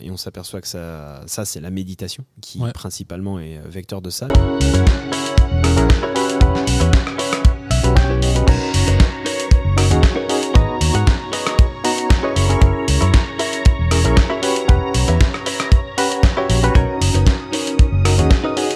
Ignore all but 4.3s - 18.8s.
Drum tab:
CC |----------------|----------------|x---------------|----------------|
HH |x-oxx-oxx-oxx-ox|x-oxx-oxx-oxx-ox|x-oxx-oxx-oxx-ox|x-oxx-oxx-oxx-ox|
SD |----o-----r-o---|-o--or-r----o---|----o-----r-o---|----o--r----o---|
BD |o---o---o---o---|o---o---o---o---|o---o---o---o---|o---o---o---o---|

CC |----------------|----------------|----------------|
HH |x-oxx-oxx-oxx-ox|x-oxx-oxx-oxx-ox|x-oxx-oxx-oxx-ox|
SD |----o-----r-o---|----or-r----o---|----o-----r-o---|
BD |o---o---o---o---|o---o---o---o---|o---o---o---o---|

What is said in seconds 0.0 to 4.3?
Et on s'aperçoit que ça, ça c'est la méditation qui principalement est vecteur de ça,